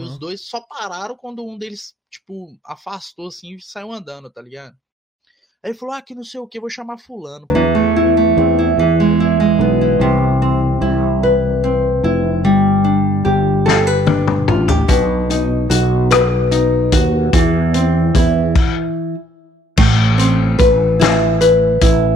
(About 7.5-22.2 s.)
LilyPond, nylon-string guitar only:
\new Staff \with { instrumentName = "Nylon-string guitar" } { \time 6/8 \key a \minor \tempo 4. = 49 e16 a16 e'16 a16 c'16 e'16 e16 gis16 e'16 gis16 b16 e'16 | c8 c'8 e'8 b'8 c'8 e'8 | g8 d'8 g'8 a'16 b'16 d'8 f'16 g'16 | b,8 dis'8 fis'8 b'8 dis'8 fis'8 |
e8 c'8 e'8 r4. | a,8 c'8 b'8 e'8 b'8 e'8 | }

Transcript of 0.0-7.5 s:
E os dois só pararam quando um deles, tipo, afastou assim e saiu andando, tá ligado? Aí ele falou, ah, que não sei o que, vou chamar fulano.